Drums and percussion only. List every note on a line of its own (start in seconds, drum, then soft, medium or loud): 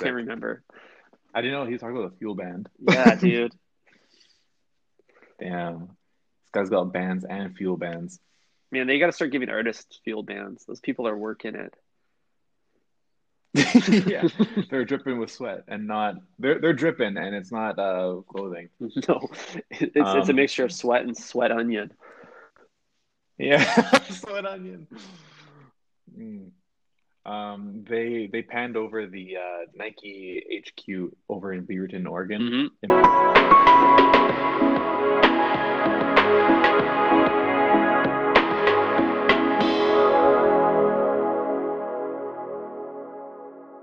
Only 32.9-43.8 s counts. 33.04 kick loud
33.04 closed hi-hat medium
33.04 high bongo medium
33.35 kick loud
33.35 snare loud
33.35 clap medium
33.51 kick medium
33.51 high bongo medium
33.67 snare medium
33.67 closed hi-hat medium
33.82 high bongo medium
33.98 snare medium
33.98 low bongo medium
34.14 snare loud
34.29 kick loud
34.76 kick medium
35.23 snare loud
35.23 clap medium
35.54 kick loud
35.86 kick medium
36.01 kick medium
36.17 snare loud
36.17 clap medium
36.64 snare medium
36.79 kick loud
37.26 kick medium
38.04 kick loud
38.36 kick medium
38.36 snare loud
38.36 clap medium
38.51 kick medium
38.67 snare medium
38.98 kick medium
39.29 kick loud
39.29 snare medium
39.60 kick loud
39.60 crash medium